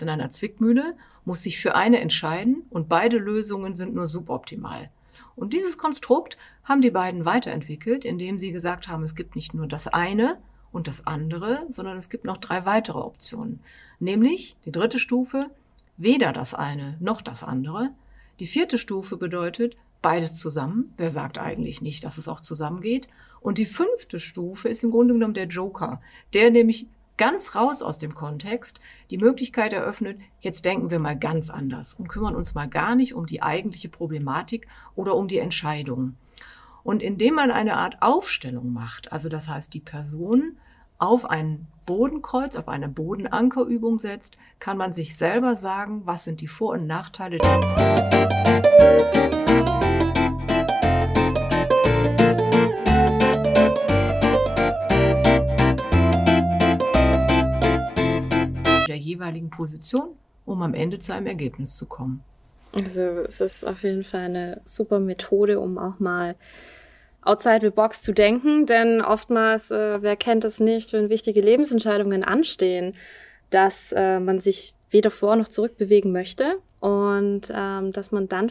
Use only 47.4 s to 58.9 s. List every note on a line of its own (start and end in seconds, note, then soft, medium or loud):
47.43 47.71 F#2 medium
47.43 47.54 D#3 medium
47.43 47.54 F#3 medium
47.43 47.54 C4 medium
47.43 47.54 D#4 medium
47.43 47.54 G#4 loud
47.43 47.62 C5 medium
47.62 47.77 D5 loud
47.77 48.58 G2 loud
47.77 47.97 D3 medium
47.77 47.98 F3 medium
47.77 47.98 A#3 medium
47.77 47.98 D4 medium
47.77 47.98 G4 medium
47.77 47.96 E5 medium
47.97 48.10 F5 loud
48.11 48.21 D3 medium
48.11 48.22 F3 medium
48.11 48.22 A#3 medium
48.11 48.22 D4 medium
48.11 48.22 G4 loud
48.11 48.30 E5 loud
48.30 48.44 G5 loud
48.45 48.56 D3 medium
48.45 48.56 F3 medium
48.45 48.56 A#3 loud
48.45 48.56 D4 medium
48.45 48.56 G4 medium
48.45 48.64 F5 medium
48.64 48.79 D5 loud
48.79 49.33 D#2 loud
48.79 48.99 D#3 medium
48.79 48.99 A#3 medium
48.79 49.00 C#4 medium
48.79 49.00 G4 medium
48.79 49.00 A#4 medium
48.79 48.98 C#5 medium
48.99 49.12 A#4 medium
49.12 49.24 D#3 medium
49.12 49.24 A#3 medium
49.12 49.24 C#4 medium
49.12 49.32 G4 medium
49.12 49.24 G4 loud
49.12 49.24 A#4 loud
49.32 49.46 D#4 medium
49.47 49.74 C2 medium
49.47 49.58 C3 medium
49.47 49.58 G3 medium
49.47 49.58 A#3 medium
49.47 49.66 E4 medium
49.47 49.58 E4 medium
49.47 49.58 G4 medium
49.66 49.80 F4 medium
49.81 50.62 F1 medium
49.81 50.01 F3 medium
49.81 50.01 C4 medium
49.81 50.02 E4 medium
49.81 50.00 G4 medium
49.81 50.02 A4 medium
50.00 50.09 E4 medium
50.15 50.25 F3 medium
50.15 50.26 C4 medium
50.15 50.26 E4 medium
50.15 50.26 A4 medium
50.48 50.59 F3 medium
50.48 50.59 C4 medium
50.48 50.60 E4 medium
50.48 50.60 A4 medium
50.48 50.68 E5 medium
50.68 50.82 G5 loud
50.82 51.65 F1 medium
50.82 51.02 F3 medium
50.82 51.03 C4 medium
50.82 51.03 D#4 medium
50.82 51.03 A4 medium
50.82 51.02 F5 medium
51.01 51.15 A4 medium
51.15 51.26 F3 medium
51.15 51.27 C4 medium
51.15 51.27 D#4 medium
51.15 51.27 A4 medium
51.15 51.35 C5 medium
51.35 51.50 D#5 medium
51.50 51.61 F3 medium
51.50 51.62 C4 medium
51.50 51.62 D#4 medium
51.50 51.62 A4 medium
51.50 51.70 D5 medium
51.70 51.84 C5 loud
51.84 52.66 A#1 medium
51.84 52.04 D3 medium
51.84 52.05 F3 medium
51.84 52.05 A#3 medium
51.84 52.05 D4 medium
51.84 52.05 A4 medium
51.84 52.04 A#4 medium
52.04 52.18 D4 soft
52.18 52.29 D3 medium
52.18 52.29 F3 medium
52.18 52.29 A#3 loud
52.18 52.30 D4 medium
52.18 52.38 F4 medium
52.18 52.30 A4 medium
52.38 52.51 A4 medium
52.52 52.63 D3 medium
52.52 52.63 F3 medium
52.52 52.63 A#3 medium
52.52 52.63 D4 medium
52.52 52.64 A4 medium
52.52 52.72 A#4 loud
52.72 52.86 G4 medium
52.86 53.69 D2 loud
52.86 53.06 D3 medium
52.86 53.06 A3 medium
52.86 53.06 C4 medium
52.86 53.06 F#4 medium
52.86 53.07 A4 medium
53.07 53.20 A4 medium
53.20 53.31 D3 medium
53.20 53.31 A3 medium
53.20 53.31 C4 medium
53.20 53.31 F#4 medium
53.20 53.31 A4 medium
53.20 53.32 C5 medium
53.33 53.44 E5 medium
53.44 53.55 D5 medium
53.55 53.65 D3 medium
53.55 53.66 A3 medium
53.55 53.66 C4 medium
53.55 53.66 F#4 medium
53.55 53.66 A4 medium
53.55 53.75 C5 medium
53.76 53.88 C#5 medium
53.88 54.70 G1 medium
53.88 54.09 D3 medium
53.88 54.09 F3 medium
53.88 54.09 A#3 medium
53.88 54.09 D4 medium
53.88 54.09 G4 medium
53.88 54.08 D5 medium
54.08 54.23 E5 medium
54.21 54.33 D3 medium
54.21 54.33 F3 medium
54.21 54.33 A#3 medium
54.21 54.33 D4 medium
54.21 54.33 G4 medium
54.21 54.34 D5 medium
54.33 54.45 C5 medium
54.46 54.57 E5 medium
54.56 54.67 D3 medium
54.56 54.67 F3 medium
54.56 54.67 A#3 medium
54.56 54.68 D4 medium
54.56 54.68 G4 medium
54.56 54.77 F5 loud
54.77 54.90 E5 loud
54.89 55.72 C2 loud
54.89 55.10 C3 medium
54.89 55.10 G3 medium
54.89 55.10 A#3 medium
54.89 55.11 E4 medium
54.89 55.11 G4 medium
54.89 55.41 D5 medium
55.24 55.35 C3 medium
55.24 55.35 G3 medium
55.24 55.35 A#3 medium
55.24 55.35 E4 loud
55.24 55.35 G4 medium
55.58 55.69 C3 medium
55.58 55.69 G3 medium
55.58 55.69 A#3 medium
55.58 55.69 E4 medium
55.58 55.69 G4 medium
55.78 55.92 C5 medium
55.92 56.74 F2 loud
55.92 56.12 F3 medium
55.92 56.12 C4 medium
55.92 56.13 E4 medium
55.92 56.13 A4 medium
55.92 56.12 E5 medium
56.12 56.57 F5 loud
56.26 56.37 F3 medium
56.26 56.37 C4 medium
56.26 56.37 E4 loud
56.26 56.37 A4 medium
56.60 56.71 F3 medium
56.60 56.71 C4 medium
56.60 56.71 E4 medium
56.60 56.71 A4 loud
56.60 56.73 F5 medium
56.80 56.94 C5 medium
56.94 57.76 C2 medium
56.94 57.14 F3 medium
56.94 57.14 C4 medium
56.94 57.14 E4 medium
56.94 57.15 A4 medium
56.94 57.13 D#5 medium
57.13 57.58 E5 medium
57.28 57.39 F3 medium
57.28 57.39 C4 medium
57.28 57.39 E4 medium
57.28 57.40 A4 loud
57.62 57.73 F3 medium
57.62 57.74 C4 medium
57.62 57.74 E4 medium
57.62 57.74 A4 loud
57.62 57.87 F5 loud
57.96 58.78 F1 medium
57.96 58.16 F3 medium
57.96 58.17 C4 medium
57.96 58.17 E4 medium
57.96 58.17 A4 medium
58.31 58.41 F3 medium
58.31 58.41 C4 medium
58.31 58.42 E4 medium
58.31 58.42 A4 medium
58.65 58.75 F3 medium
58.65 58.75 C4 medium
58.65 58.76 E4 medium
58.65 58.76 A4 medium
58.65 58.84 E5 medium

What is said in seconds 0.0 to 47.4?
in einer Zwickmühle, muss sich für eine entscheiden und beide Lösungen sind nur suboptimal. Und dieses Konstrukt haben die beiden weiterentwickelt, indem sie gesagt haben, es gibt nicht nur das eine, und das andere, sondern es gibt noch drei weitere Optionen. Nämlich die dritte Stufe, weder das eine noch das andere. Die vierte Stufe bedeutet beides zusammen. Wer sagt eigentlich nicht, dass es auch zusammengeht? Und die fünfte Stufe ist im Grunde genommen der Joker, der nämlich ganz raus aus dem Kontext die Möglichkeit eröffnet, jetzt denken wir mal ganz anders und kümmern uns mal gar nicht um die eigentliche Problematik oder um die Entscheidung. Und indem man eine Art Aufstellung macht, also das heißt, die Person auf ein Bodenkreuz, auf eine Bodenankerübung setzt, kann man sich selber sagen, was sind die Vor- und Nachteile